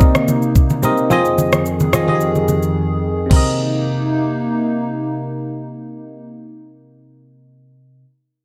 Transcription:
0.00 0.82 C3 loud
0.00 1.08 C3 medium
0.00 1.08 A#3 medium
0.00 0.83 C4 loud
0.00 1.08 D#4 medium
0.00 0.84 A#4 loud
0.00 1.12 D5 medium
0.00 0.85 D#5 loud
0.00 kick loud
0.00 shaker medium
0.15 cross-stick medium
0.15 high conga medium
0.15 shaker medium
0.28 high conga medium
0.28 shaker medium
0.42 shaker soft
0.55 kick medium
0.55 shaker medium
0.70 high conga medium
0.70 shaker medium
0.82 1.05 C3 medium
0.82 1.05 C4 medium
0.82 1.06 A#4 medium
0.82 1.06 D#5 loud
0.82 low conga medium
0.82 shaker medium
0.97 shaker soft
1.10 3.29 F2 medium
1.10 3.29 D#3 medium
1.10 1.77 F3 loud
1.10 1.77 C4 loud
1.10 3.29 G#4 medium
1.10 1.78 G#4 loud
1.10 1.78 D#5 loud
1.10 low conga medium
1.10 shaker medium
1.25 shaker soft
1.38 high conga medium
1.38 shaker medium
1.52 cross-stick medium
1.52 high conga medium
1.52 shaker medium
1.66 shaker medium
1.80 high conga medium
1.80 shaker medium
1.93 2.04 F3 medium
1.93 2.05 C4 medium
1.93 2.05 G#4 medium
1.93 2.06 D#5 medium
1.93 cross-stick medium
1.93 low conga medium
1.93 shaker loud
2.07 2.95 F3 medium
2.07 2.95 C4 medium
2.07 2.14 G4 medium
2.07 2.96 D#5 medium
2.07 high conga medium
2.15 2.99 G#4 medium
2.21 shaker medium
2.35 high conga medium
2.35 shaker soft
2.48 high conga medium
2.48 shaker medium
2.63 shaker soft
3.26 6.95 C3 medium
3.26 6.96 C4 medium
3.31 6.27 C3 medium
3.31 6.27 A#3 medium
3.31 6.27 D#4 medium
3.31 6.98 A#4 medium
3.31 kick loud
3.31 crash medium
3.31 high conga medium
3.36 7.00 D#5 medium

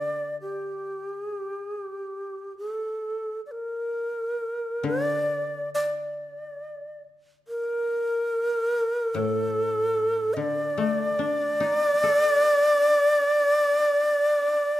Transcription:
0.00 2.13 D3 medium
0.00 0.37 D5 medium
0.42 1.18 G4 medium
1.18 1.39 G#4 medium
1.39 1.61 G4 medium
1.61 1.82 G#4 medium
1.82 2.56 G4 medium
2.58 3.41 A4 medium
3.46 3.53 D5 soft
3.52 4.85 A#4 medium
4.83 7.46 D3 medium
4.83 5.70 D5 medium
5.74 7.00 D5 medium
7.48 9.16 A#4 loud
9.15 10.38 A2 medium
9.15 10.35 A4 medium
10.34 12.87 D3 soft
10.34 14.80 D5 loud
10.34 10.38 D#5 medium
10.78 12.44 A3 soft
11.19 12.87 D4 soft
11.60 13.30 D#4 soft
12.03 13.73 A4 soft

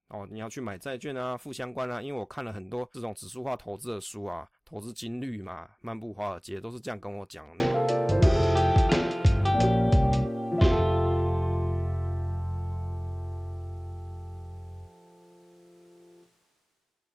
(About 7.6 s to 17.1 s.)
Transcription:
7.60 8.17 C3 medium
7.60 8.21 C3 medium
7.60 8.18 A#3 medium
7.60 8.19 C4 medium
7.60 7.89 F4 medium
7.60 8.20 F4 medium
7.60 8.19 A#4 medium
7.60 8.24 A#4 medium
7.60 7.73 G5 medium
7.74 7.88 A4 medium
7.74 7.87 F5 medium
7.89 8.08 F4 medium
7.89 8.08 D5 medium
7.89 closed hi-hat medium
8.09 8.20 G1 medium
8.09 8.43 E4 medium
8.09 8.42 C5 medium
8.09 closed hi-hat medium
8.19 8.69 F1 loud
8.19 9.54 F3 medium
8.19 9.56 E5 medium
8.19 kick loud
8.19 closed hi-hat loud
8.19 crash medium
8.26 9.58 G4 medium
8.26 8.33 G#4 medium
8.36 9.63 A4 medium
8.43 closed hi-hat soft
8.56 8.87 G4 medium
8.56 closed hi-hat medium
8.76 kick loud
8.76 closed hi-hat medium
8.89 9.41 F4 medium
8.89 snare loud
8.89 closed hi-hat medium
9.11 closed hi-hat soft
9.25 9.54 G1 medium
9.25 kick medium
9.25 closed hi-hat medium
9.45 10.23 G4 medium
9.45 closed hi-hat medium
9.54 10.56 A#2 medium
9.54 10.58 A#3 medium
9.59 9.88 A#1 loud
9.59 10.60 C#4 medium
9.59 closed hi-hat medium
9.63 10.61 G4 medium
9.92 10.22 C2 medium
9.92 kick medium
9.92 closed hi-hat medium
10.13 closed hi-hat medium
10.51 14.73 F3 medium
10.58 14.83 F1 medium
10.58 12.96 F4 medium
10.58 14.79 E5 medium
10.58 kick loud
10.58 snare medium
10.64 14.86 G4 medium
10.71 14.93 A4 medium

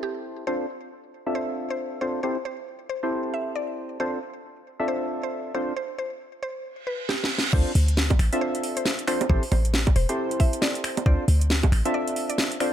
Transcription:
0.00 0.45 C4 medium
0.00 0.45 E4 medium
0.00 0.45 G4 medium
0.00 0.26 G4 medium
0.00 0.45 A4 medium
0.00 0.45 C5 medium
0.47 0.66 C4 medium
0.47 0.66 D4 medium
0.47 0.66 F4 medium
0.47 0.66 A4 medium
0.47 0.61 C5 loud
0.47 0.66 C5 medium
1.26 1.99 C4 medium
1.26 1.99 D4 medium
1.26 1.99 F4 medium
1.26 1.99 A4 medium
1.26 1.99 E5 medium
1.35 1.53 C5 medium
1.70 1.87 C5 medium
2.01 2.20 C4 medium
2.01 2.20 D4 medium
2.01 2.20 F4 medium
2.01 2.20 A4 medium
2.01 2.15 C5 medium
2.01 2.20 C5 medium
2.23 2.37 C4 medium
2.23 2.37 E4 medium
2.23 2.37 G4 medium
2.23 2.37 A4 medium
2.23 2.37 C5 medium
2.45 2.69 C5 medium
2.89 3.13 C5 medium
3.03 3.98 C4 medium
3.03 3.98 E4 medium
3.03 3.98 G4 medium
3.03 3.98 A4 medium
3.03 3.98 C5 medium
3.34 3.47 E5 medium
3.56 3.79 D5 medium
4.00 4.19 C4 medium
4.00 4.19 D4 medium
4.00 4.19 F4 medium
4.00 4.19 A4 medium
4.00 4.14 C5 medium
4.00 4.19 C5 medium
4.80 5.52 C4 medium
4.80 5.52 D4 medium
4.80 5.52 F4 medium
4.80 5.52 A4 medium
4.80 5.52 E5 medium
4.88 5.06 C5 medium
5.23 5.40 C5 medium
5.55 5.73 C4 medium
5.55 5.73 D4 medium
5.55 5.73 F4 medium
5.55 5.73 A4 medium
5.55 5.68 C5 medium
5.55 5.73 C5 medium
5.76 5.90 C5 medium
5.98 6.22 C5 medium
6.43 6.66 C5 medium
6.65 reverse cymbal medium
6.87 7.00 B4 medium
7.09 7.32 G4 medium
7.09 snare medium
7.24 snare medium
7.38 snare medium
7.53 7.63 D2 loud
7.53 7.72 C4 medium
7.53 7.72 D4 medium
7.53 7.72 F4 medium
7.53 7.72 A4 medium
7.53 7.72 C5 medium
7.53 7.67 C5 loud
7.53 kick loud
7.53 crash loud
7.75 8.16 D2 loud
7.75 open hi-hat loud
7.88 closed hi-hat medium
7.97 snare loud
8.10 kick loud
8.10 closed hi-hat soft
8.10 high bongo medium
8.19 8.30 A1 loud
8.19 finger snap medium
8.19 open hi-hat loud
8.33 9.05 C4 medium
8.33 9.05 D4 medium
8.33 9.05 F4 medium
8.33 9.05 A4 medium
8.33 9.05 E5 medium
8.33 closed hi-hat medium
8.41 8.60 C5 medium
8.55 closed hi-hat medium
8.63 open hi-hat loud
8.77 8.93 C5 medium
8.77 closed hi-hat medium
8.85 snare loud
8.99 closed hi-hat medium
9.08 9.26 C4 medium
9.08 9.26 D4 medium
9.08 9.26 F4 medium
9.08 9.26 A4 medium
9.08 9.21 C5 medium
9.08 9.26 C5 medium
9.08 finger snap medium
9.08 open hi-hat loud
9.21 closed hi-hat medium
9.21 high bongo medium
9.29 9.40 A1 loud
9.29 9.43 C4 medium
9.29 9.43 E4 medium
9.29 9.43 G4 medium
9.29 9.43 A4 medium
9.29 9.43 C5 medium
9.29 kick loud
9.43 open hi-hat medium
9.52 9.93 A1 loud
9.52 9.75 C5 loud
9.52 open hi-hat loud
9.52 high bongo medium
9.65 closed hi-hat medium
9.74 snare loud
9.87 kick loud
9.87 closed hi-hat soft
9.87 high bongo medium
9.96 10.06 E1 loud
9.96 10.19 C5 loud
9.96 open hi-hat loud
10.09 11.04 C4 medium
10.09 11.04 E4 medium
10.09 11.04 G4 medium
10.09 11.04 A4 medium
10.09 11.04 C5 medium
10.09 closed hi-hat medium
10.31 closed hi-hat medium
10.40 10.53 E5 medium
10.40 kick loud
10.40 open hi-hat loud
10.53 closed hi-hat medium
10.62 10.85 D5 medium
10.62 snare loud
10.75 closed hi-hat soft
10.84 finger snap medium
10.84 open hi-hat loud
10.97 closed hi-hat medium
10.97 high bongo medium
11.06 11.16 D2 loud
11.06 11.25 C4 medium
11.06 11.25 D4 medium
11.06 11.25 F4 medium
11.06 11.25 A4 medium
11.06 11.25 C5 medium
11.06 11.20 D5 loud
11.06 kick loud
11.28 11.69 D2 loud
11.28 open hi-hat loud
11.41 closed hi-hat medium
11.50 snare loud
11.63 kick loud
11.63 closed hi-hat soft
11.63 high bongo medium
11.72 11.82 A1 medium
11.72 finger snap medium
11.72 open hi-hat loud
11.85 12.58 C4 medium
11.85 12.58 D4 medium
11.85 12.58 F4 medium
11.85 12.58 A4 medium
11.85 12.58 E5 medium
11.85 closed hi-hat medium
11.94 12.12 D5 loud
12.08 closed hi-hat medium
12.16 open hi-hat loud
12.29 12.46 D5 loud
12.29 closed hi-hat medium
12.38 snare loud
12.52 closed hi-hat medium
12.60 12.72 C4 medium
12.60 12.72 D4 medium
12.60 12.72 F4 medium
12.60 12.72 A4 medium
12.60 12.72 C5 medium
12.60 12.72 D5 medium
12.60 finger snap medium
12.60 open hi-hat loud

